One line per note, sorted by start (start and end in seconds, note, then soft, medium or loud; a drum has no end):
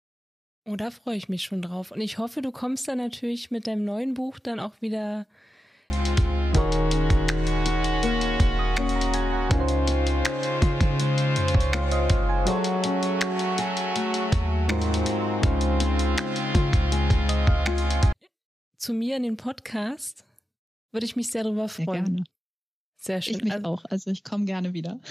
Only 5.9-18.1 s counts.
5.90 6.16 C#2 medium
5.90 6.50 C#3 medium
5.90 6.52 C#3 medium
5.90 6.55 C#3 medium
5.90 6.50 G#3 medium
5.90 7.69 G#3 medium
5.90 9.47 G#3 medium
5.90 6.51 C4 medium
5.90 6.62 C4 medium
5.90 6.51 D#4 medium
5.90 6.52 F4 medium
5.90 6.63 F4 medium
5.90 6.52 C5 medium
5.90 closed hi-hat soft
6.05 closed hi-hat medium
6.17 6.53 C#2 loud
6.17 kick loud
6.17 closed hi-hat medium
6.53 7.08 D#1 loud
6.53 8.72 D#3 medium
6.53 9.51 D#3 medium
6.53 9.48 C#4 medium
6.53 8.72 D#4 medium
6.53 8.73 F#4 medium
6.53 9.48 F#4 medium
6.53 8.73 G#4 medium
6.53 kick loud
6.53 closed hi-hat medium
6.57 8.74 A#4 medium
6.57 8.74 C#5 medium
6.72 closed hi-hat medium
6.91 8.77 C#4 medium
6.91 closed hi-hat medium
7.10 8.36 D#1 loud
7.10 kick medium
7.10 closed hi-hat soft
7.28 finger snap loud
7.28 closed hi-hat medium
7.47 closed hi-hat soft
7.66 8.77 F#4 medium
7.66 closed hi-hat medium
7.84 closed hi-hat soft
8.03 8.76 A#3 medium
8.03 closed hi-hat medium
8.21 closed hi-hat soft
8.40 9.47 D#1 loud
8.40 kick medium
8.40 closed hi-hat medium
8.59 8.76 D#6 medium
8.76 9.58 A#3 medium
8.76 9.87 C#4 medium
8.76 9.59 F#4 medium
8.76 8.95 C#6 medium
8.76 finger snap loud
8.76 closed hi-hat soft
8.89 closed hi-hat soft
8.96 9.13 A#5 medium
9.01 closed hi-hat medium
9.14 9.32 G#5 medium
9.14 closed hi-hat medium
9.33 9.68 F#5 medium
9.49 10.22 C#2 loud
9.49 12.42 C#3 medium
9.49 12.47 C#3 medium
9.49 12.44 C#3 medium
9.49 12.44 G#3 medium
9.49 12.43 C#4 medium
9.49 12.43 D#4 medium
9.49 12.44 F4 medium
9.49 12.44 C5 medium
9.49 kick loud
9.49 closed hi-hat medium
9.54 9.59 A#4 medium
9.60 11.35 C5 medium
9.68 closed hi-hat soft
9.88 11.72 C4 medium
9.88 closed hi-hat medium
10.07 closed hi-hat soft
10.25 finger snap loud
10.25 closed hi-hat medium
10.43 closed hi-hat soft
10.62 10.80 C#3 medium
10.62 11.73 F4 medium
10.62 kick medium
10.62 closed hi-hat medium
10.81 11.38 C#3 loud
10.81 kick medium
10.81 closed hi-hat soft
10.99 11.73 G#3 medium
10.99 closed hi-hat medium
11.18 closed hi-hat soft
11.36 11.54 F2 medium
11.36 11.54 C5 medium
11.36 closed hi-hat medium
11.48 closed hi-hat medium
11.54 12.08 C#2 loud
11.54 11.72 C#5 medium
11.54 kick medium
11.60 closed hi-hat medium
11.73 13.95 G#3 medium
11.73 12.55 C4 medium
11.73 12.55 F4 medium
11.73 11.91 F5 medium
11.73 finger snap loud
11.73 closed hi-hat medium
11.91 12.09 D#5 medium
11.91 closed hi-hat medium
12.10 12.46 F#1 loud
12.10 12.28 F5 medium
12.10 kick loud
12.10 closed hi-hat medium
12.29 12.64 G#5 medium
12.45 14.64 F#3 medium
12.45 14.67 F#3 medium
12.45 14.77 F#3 medium
12.45 14.67 A3 medium
12.45 14.67 C#4 medium
12.45 14.65 F#4 medium
12.45 14.67 F#4 medium
12.45 14.66 G#4 medium
12.45 14.66 A4 medium
12.45 closed hi-hat medium
12.50 12.55 C5 medium
12.57 14.70 C#5 medium
12.64 closed hi-hat medium
12.84 14.77 C#4 medium
12.84 closed hi-hat medium
13.03 closed hi-hat soft
13.21 finger snap loud
13.21 closed hi-hat medium
13.39 closed hi-hat soft
13.58 16.54 G#4 medium
13.58 closed hi-hat medium
13.77 closed hi-hat soft
13.95 14.77 A3 medium
13.95 closed hi-hat medium
14.14 closed hi-hat soft
14.32 15.04 D#2 loud
14.32 kick medium
14.32 closed hi-hat medium
14.68 15.51 G#2 medium
14.68 15.43 F#3 medium
14.68 15.41 G#3 medium
14.68 18.13 G#3 medium
14.68 18.13 C4 medium
14.68 15.43 D#4 medium
14.68 15.44 F4 medium
14.68 15.44 F#4 medium
14.68 15.44 A#4 medium
14.68 15.44 C5 medium
14.68 finger snap loud
14.68 closed hi-hat soft
14.81 closed hi-hat soft
14.94 closed hi-hat medium
15.06 closed hi-hat medium
15.41 16.15 C#2 loud
15.41 18.13 C#3 medium
15.41 18.13 G#3 medium
15.41 18.13 D#4 medium
15.41 18.13 F4 medium
15.41 kick loud
15.41 closed hi-hat medium
15.46 18.13 C5 medium
15.61 closed hi-hat soft
15.80 17.65 C4 medium
15.80 closed hi-hat medium
15.99 closed hi-hat soft
16.18 finger snap loud
16.18 closed hi-hat medium
16.36 closed hi-hat soft
16.55 16.73 C#3 loud
16.55 17.66 F4 medium
16.55 kick medium
16.55 closed hi-hat medium
16.73 17.09 C#2 loud
16.73 kick medium
16.73 closed hi-hat medium
16.92 17.66 G#3 medium
16.92 closed hi-hat medium
17.10 17.46 C#2 loud
17.10 kick medium
17.10 closed hi-hat soft
17.29 17.46 D#5 medium
17.29 closed hi-hat medium
17.47 18.01 C#2 loud
17.47 17.65 F5 medium
17.47 kick medium
17.66 18.13 G#3 medium
17.66 18.13 C4 medium
17.66 18.13 F4 medium
17.66 18.00 G#5 medium
17.66 finger snap loud
17.66 closed hi-hat soft
17.78 closed hi-hat soft
17.90 closed hi-hat medium
18.03 18.13 C#2 loud
18.03 18.13 G#5 medium
18.03 kick loud
18.03 closed hi-hat medium